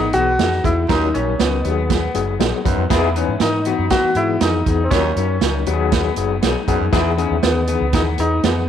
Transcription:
Already playing: clean electric guitar B3, grand piano D#4
0.13 fingered electric bass B1, tine electric piano E3 B3 D#4 G#4, grand piano F#4, closed hi-hat
0.39 fingered electric bass F2, tine electric piano E3 B3 D#4 G#4, clean electric guitar D#4, snare, closed hi-hat
0.52 snare
0.64 fingered electric bass E2, tine electric piano E3 B3 D#4 G#4, grand piano E4, kick, closed hi-hat
0.89 baritone saxophone D#2, fingered electric bass D#2, tine electric piano F#3 C#4 D#4 A#4, clean electric guitar D#4, grand piano D#4, kick, snare, closed hi-hat
1.14 fingered electric bass A#1, tine electric piano F#3 C#4 D#4 A#4, grand piano C#4, clean electric guitar C#4, closed hi-hat
1.39 fingered electric bass C#2, tine electric piano F#3 C#4 D#4 A#4, grand piano B3, clean electric guitar D#4, snare, closed hi-hat
1.64 fingered electric bass D#2, tine electric piano F#3 B3 D#4 G4, clean electric guitar B3, closed hi-hat
1.71 tine electric piano G#4
1.90 clean electric guitar B3, kick, snare, closed hi-hat
2.14 fingered electric bass F#1, tine electric piano F#3 B3 D#4 G#4, closed hi-hat
2.40 fingered electric bass A#1, tine electric piano F#3 B3 D#4 G#4, clean electric guitar D#4, snare, closed hi-hat
2.65 baritone saxophone F#2, fingered electric bass F#2, tine electric piano F#3 B3 D#4 B4, kick, closed hi-hat
2.77 fingered electric bass F2
2.90 fingered electric bass E2, baritone saxophone E2, tine electric piano E3 B3 D#4 G#4, clean electric guitar E4, kick, snare, closed hi-hat
3.16 tine electric piano E3 B3 D#4 B4, clean electric guitar C#4, closed hi-hat
3.28 fingered electric bass G#2
3.40 fingered electric bass G#2, tine electric piano E3 B3 D#4 A#4, clean electric guitar D#4, grand piano D#4, snare, closed hi-hat
3.65 tine electric piano E3 B3 D#4 F#4, clean electric guitar B3, closed hi-hat
3.78 fingered electric bass F#2
3.90 tine electric piano E3 B3 D#4 F#4, clean electric guitar B3, grand piano F#4, kick, snare, closed hi-hat
4.03 muted fingered electric bass stroke
4.15 fingered electric bass G#2, tine electric piano E3 B3 D#4 G#4, grand piano E4, closed hi-hat
4.41 fingered electric bass F2, tine electric piano E3 B3 D#4 G#4, grand piano D#4, clean electric guitar D#4, snare, closed hi-hat
4.66 fingered electric bass E2, tine electric piano E3 B3 D#4 G#4, kick, closed hi-hat
4.84 grand piano C4
4.91 baritone saxophone D#2, fingered electric bass D#2, tine electric piano F#3 C#4 D#4 A#4, grand piano C#4, clean electric guitar D#4, kick, snare, closed hi-hat
5.16 fingered electric bass F#2, tine electric piano F#3 C#4 D#4 A#4, clean electric guitar C#4, closed hi-hat
5.41 fingered electric bass C#2, tine electric piano F#3 C#4 D#4 A#4, clean electric guitar D#4, snare, closed hi-hat
5.66 fingered electric bass D#2, tine electric piano F#3 B3 D#4 G4, clean electric guitar B3, closed hi-hat
5.73 tine electric piano G#4
5.92 clean electric guitar B3, kick, snare, closed hi-hat
6.16 fingered electric bass F#1, tine electric piano F#3 B3 D#4 G#4, closed hi-hat
6.42 fingered electric bass B1, tine electric piano F#3 B3 D#4 G#4, clean electric guitar D#4, snare, closed hi-hat
6.67 baritone saxophone F#2, fingered electric bass F#2, tine electric piano F#3 B3 D#4 G#4, kick, closed hi-hat
6.80 fingered electric bass F2
6.93 fingered electric bass E2, baritone saxophone E2, tine electric piano E3 B3 D#4 G#4, clean electric guitar E4, kick, snare, closed hi-hat
7.17 tine electric piano E3 B3 D#4 G#4, clean electric guitar C#4, closed hi-hat
7.30 fingered electric bass D#2
7.43 fingered electric bass D#2, tine electric piano E3 B3 D#4 G#4, grand piano B3, clean electric guitar D#4, snare, closed hi-hat
7.67 tine electric piano E3 B3 D#4 G#4, clean electric guitar B3, closed hi-hat
7.81 fingered electric bass C#2
7.93 fingered electric bass D#2, tine electric piano E3 B3 D#4 G#4, clean electric guitar B3, grand piano D#4, kick, snare, closed hi-hat
8.18 fingered electric bass E2, tine electric piano E3 B3 D#4 G#4, grand piano D#4, closed hi-hat
8.43 fingered electric bass F2, tine electric piano E3 B3 D#4 G#4, grand piano B3, clean electric guitar D#4, snare, closed hi-hat

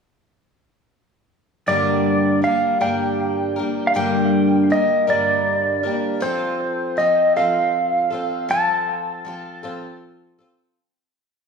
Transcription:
1.67 twelve-string acoustic guitar G2 D3 G3 A#3 D4 A#4, electric slide guitar D5
2.42 twelve-string acoustic guitar G3 A#3 D4 A#4, electric slide guitar F5
2.81 twelve-string acoustic guitar G2 D3 G3 A#3 D4 A#4, electric slide guitar G5
3.56 twelve-string acoustic guitar G3 A#3 D4 A#4
3.87 electric slide guitar F5
3.94 twelve-string acoustic guitar G2 D3 G3 A#3 D4 A#4, electric slide guitar G5
4.70 twelve-string acoustic guitar G3 A#3 A#4, electric slide guitar D#5
5.07 twelve-string acoustic guitar G2 D3 G3 A#3 D4 A#4, electric slide guitar D5
5.83 twelve-string acoustic guitar G3 A#3 D4 A#4
6.20 twelve-string acoustic guitar F3 C4 F4 A4, electric slide guitar C5
6.97 twelve-string acoustic guitar F3 C4 F4 A4, electric slide guitar D#5
7.36 twelve-string acoustic guitar F3 C4 F4 A4, electric slide guitar F5
8.10 twelve-string acoustic guitar C4 F4 A4
8.49 twelve-string acoustic guitar F3 C4 F4 A4, electric slide guitar A5
9.25 twelve-string acoustic guitar F3 C4 F4 A4
9.63 twelve-string acoustic guitar F3 C4 F4 A4
10.39 twelve-string acoustic guitar C4 F4 A4

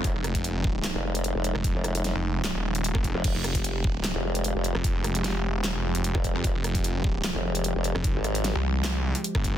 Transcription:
Already playing: supersaw synth F3 G#3 D#4
0.04 wobble bass F1, kick, closed hi-hat
0.15 detuned saw bass F1
0.24 cross-stick, closed hi-hat
0.35 kick, closed hi-hat
0.44 closed hi-hat
0.64 kick
0.84 snare, clap, closed hi-hat
0.95 wobble bass F1
1.15 closed hi-hat
1.24 closed hi-hat
1.35 wobble bass F1
1.44 closed hi-hat
1.55 detuned saw bass F1, cross-stick
1.64 kick, closed hi-hat
1.75 wobble bass F1
1.84 cross-stick, closed hi-hat
1.95 closed hi-hat
2.04 snare, closed hi-hat
2.15 detuned saw bass F1
2.44 snare, clap, closed hi-hat
2.55 detuned saw bass D#1
2.75 closed hi-hat
2.84 closed hi-hat
2.95 detuned saw bass F1, kick, cross-stick
3.04 kick, closed hi-hat
3.15 wobble bass F1
3.24 wobble bass F1, supersaw synth G4, kick, closed hi-hat, crash
3.35 detuned saw bass F1
3.44 cross-stick, closed hi-hat
3.55 kick, closed hi-hat
3.64 closed hi-hat
3.84 kick
4.04 snare, clap, closed hi-hat
4.15 wobble bass F1
4.35 closed hi-hat
4.44 closed hi-hat
4.55 wobble bass F1
4.64 closed hi-hat
4.75 detuned saw bass F1, cross-stick
4.84 kick, closed hi-hat
4.95 detuned saw bass F1
5.04 cross-stick, closed hi-hat
5.15 closed hi-hat
5.24 snare, closed hi-hat
5.50 detuned saw bass E1
5.64 snare, clap, closed hi-hat
5.75 detuned saw bass F1
5.95 detuned saw bass F1, closed hi-hat
6.04 closed hi-hat
6.15 wobble bass F1, kick, cross-stick
6.24 kick, closed hi-hat
6.35 detuned saw bass F2
6.44 wobble bass F1, kick, closed hi-hat
6.55 detuned saw bass F1
6.64 cross-stick, closed hi-hat
6.75 kick, closed hi-hat
6.84 closed hi-hat
7.04 kick
7.24 snare, clap, closed hi-hat
7.35 wobble bass F1
7.55 closed hi-hat
7.64 closed hi-hat
7.75 wobble bass F1
7.84 closed hi-hat
7.95 detuned saw bass F1, cross-stick
8.04 kick, closed hi-hat
8.15 wobble bass G#1
8.24 cross-stick, closed hi-hat
8.35 closed hi-hat
8.44 snare, closed hi-hat
8.55 detuned saw bass C2
8.84 snare, clap, closed hi-hat
9.15 closed hi-hat
9.24 closed hi-hat
9.35 detuned saw bass G1, kick, cross-stick
9.44 kick, closed hi-hat

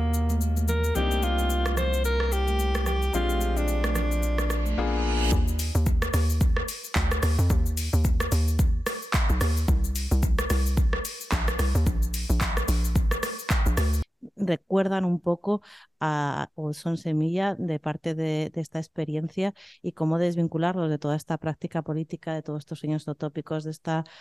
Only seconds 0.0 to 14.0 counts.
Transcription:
Already playing: sub bass D#2, grand piano B2 A#3 C#4 D#4 F#4, alto saxophone A#3
0.14 shaker
0.30 high conga, shaker
0.41 shaker
0.57 high conga, shaker
0.68 alto saxophone A#4, low conga, shaker
0.84 shaker
0.95 sub bass C2, grand piano A#3 C4 D4 D#4 G4, alto saxophone G4, low conga, shaker
1.11 high conga, shaker
1.23 alto saxophone F4, shaker
1.38 high conga, shaker
1.50 shaker
1.66 cross-stick, high conga, shaker
1.77 alto saxophone C5, cross-stick, low conga, shaker
1.93 shaker
2.05 alto saxophone A#4, shaker
2.20 cross-stick
2.32 alto saxophone G4, shaker
2.48 high conga, shaker
2.59 shaker
2.75 cross-stick, high conga, shaker
2.86 alto saxophone G4, cross-stick, low conga, shaker
3.02 shaker
3.13 sub bass A#1, grand piano G#3 C4 D4 F4 G4, alto saxophone F4, low conga, shaker
3.30 high conga, shaker
3.41 shaker
3.57 alto saxophone D4, high conga, shaker
3.68 shaker
3.84 cross-stick, high conga, shaker
3.95 cross-stick, low conga, shaker
4.12 shaker
4.23 reverse cymbal, shaker
4.38 cross-stick, shaker
4.50 cross-stick, shaker
4.66 high conga, shaker
4.77 sub bass A#1, grand piano A#3 B3 D4 F4 G#4
5.32 log drum bass D#2, kick, shaker
5.48 shaker
5.59 open hi-hat, shaker
5.75 log drum bass D#2, shaker
5.86 kick, shaker
6.02 cross-stick, shaker
6.14 log drum bass D#2, cross-stick, open hi-hat, shaker
6.30 shaker
6.41 kick, shaker
6.57 cross-stick
6.68 open hi-hat, shaker
6.84 shaker
6.95 log drum bass D2, kick, clap, shaker
7.11 cross-stick, shaker
7.23 log drum bass D#2, cross-stick, open hi-hat, shaker
7.39 log drum bass F2, shaker
7.50 log drum bass D#2, kick, shaker
7.66 shaker
7.77 open hi-hat, shaker
7.93 log drum bass D#2, shaker
8.04 kick, shaker
8.20 cross-stick, shaker
8.32 log drum bass D#2, open hi-hat, shaker
8.48 shaker
8.59 kick, shaker
8.86 cross-stick, open hi-hat, shaker
9.02 shaker
9.14 kick, clap, shaker
9.29 log drum bass B1, shaker
9.41 log drum bass D#2, cross-stick, open hi-hat, shaker
9.57 shaker
9.68 log drum bass C2, kick, shaker
9.84 shaker
9.96 open hi-hat, shaker
10.11 log drum bass C2, shaker
10.23 kick, shaker
10.39 cross-stick, shaker
10.50 log drum bass C2, cross-stick, open hi-hat, shaker
10.66 shaker
10.77 kick, shaker
10.93 cross-stick
11.05 open hi-hat, shaker
11.21 shaker
11.32 log drum bass A#1, kick, clap, shaker
11.48 cross-stick, shaker
11.59 log drum bass C2, cross-stick, open hi-hat, shaker
11.75 log drum bass D#2, shaker
11.87 log drum bass A#1, kick, shaker
12.03 shaker
12.14 open hi-hat, shaker
12.30 log drum bass A#1, shaker
12.41 kick, clap, shaker
12.57 cross-stick, shaker
12.68 log drum bass A#1, open hi-hat, shaker
12.84 shaker
12.96 kick, shaker
13.11 cross-stick, shaker
13.23 cross-stick, open hi-hat, shaker
13.39 shaker
13.50 kick, clap, shaker
13.66 log drum bass A#1, shaker
13.77 log drum bass D2, cross-stick, open hi-hat, shaker
13.93 shaker

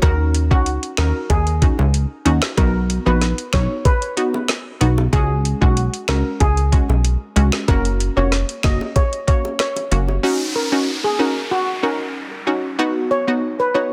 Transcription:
0.02 analog synth bass D#2, synth pluck C#4 D#4 F#4, steel pan A#4, kick, closed hi-hat, high bongo
0.34 closed hi-hat
0.51 analog synth bass C#2, synth pluck C#4 D#4 F#4, steel pan F#4, kick
0.66 closed hi-hat
0.83 closed hi-hat
0.97 analog synth bass D#2, synth pluck C#4 D#4 F#4, steel pan A#4, finger snap, snare, closed hi-hat, low bongo
1.30 analog synth bass D#2, steel pan G#4, kick, closed hi-hat, high bongo
1.47 closed hi-hat
1.62 synth pluck C#4 D#4 F#4, kick, closed hi-hat
1.79 analog synth bass C#2, high bongo
1.94 closed hi-hat
2.25 analog synth bass D#2, synth pluck C#4 D#4 F#4, closed hi-hat, low bongo
2.42 finger snap, snare, high bongo
2.57 analog synth bass B1, synth pluck B3 D#4 F#4, steel pan A#4, kick, closed hi-hat, high bongo
2.90 closed hi-hat
3.06 analog synth bass A#1, synth pluck B3 D#4 F#4, steel pan B4
3.21 snare, closed hi-hat
3.38 closed hi-hat
3.53 analog synth bass B1, synth pluck B3 D#4 F#4, steel pan C#5, finger snap, kick, snare, closed hi-hat, low bongo
3.85 steel pan B4, kick, closed hi-hat, high bongo
4.02 closed hi-hat
4.17 synth pluck B3 D#4 F#4, closed hi-hat
4.34 high bongo
4.48 finger snap, snare, closed hi-hat
4.81 analog synth bass B1, synth pluck B3 D#4 F#4, closed hi-hat, low bongo
4.98 high bongo
5.13 analog synth bass C#2, synth pluck G#3 C#4 F#4, steel pan G#4, kick, closed hi-hat, high bongo
5.45 closed hi-hat
5.61 analog synth bass B1, synth pluck G#3 C#4 F#4, steel pan F#4, kick
5.77 closed hi-hat
5.94 closed hi-hat
6.08 analog synth bass C#2, synth pluck G#3 C#4 F#4, steel pan A#4, finger snap, snare, closed hi-hat, low bongo
6.40 analog synth bass C#2, steel pan G#4, kick, closed hi-hat, high bongo
6.57 closed hi-hat
6.72 synth pluck G#3 C#4 F#4, kick, closed hi-hat
6.89 analog synth bass B1, high bongo
7.05 closed hi-hat
7.36 analog synth bass C#2, synth pluck G#3 C#4 F#4, closed hi-hat, low bongo
7.52 finger snap, snare, high bongo
7.68 analog synth bass F#1, synth pluck A#3 C#4 F#4, steel pan A#4, kick, closed hi-hat, high bongo
7.85 closed hi-hat
8.00 closed hi-hat
8.17 analog synth bass F1, synth pluck A#3 C#4 F#4, steel pan C#5
8.32 cross-stick, snare, closed hi-hat
8.49 closed hi-hat
8.63 analog synth bass F#1, synth pluck A#3 C#4 F#4, steel pan D#5, finger snap, kick, snare, closed hi-hat, high bongo, low bongo
8.81 high bongo
8.96 steel pan C#5, kick, closed hi-hat, high bongo
9.13 closed hi-hat
9.27 synth pluck A#3 C#4 F#4, steel pan C#5, kick, closed hi-hat
9.45 high bongo
9.59 steel pan C#5, finger snap, cross-stick, snare, closed hi-hat
9.76 closed hi-hat, high bongo
9.91 analog synth bass F#1, synth pluck A#3 C#4 F#4, closed hi-hat, low bongo
10.08 high bongo
10.23 synth pluck C#4 D#4 F#4, downlifter
10.56 steel pan A#4
10.72 synth pluck C#4 D#4 F#4
11.04 steel pan G#4
11.19 synth pluck C#4 D#4 F#4, steel pan A#4
11.51 steel pan F#4
11.83 synth pluck C#4 D#4 F#4, steel pan A#4
12.47 synth pluck C#4 D#4 F#4
12.79 synth pluck B3 D#4 F#4
13.11 steel pan C#5
13.28 synth pluck B3 D#4 F#4
13.60 steel pan B4
13.74 synth pluck B3 D#4 F#4, steel pan C#5

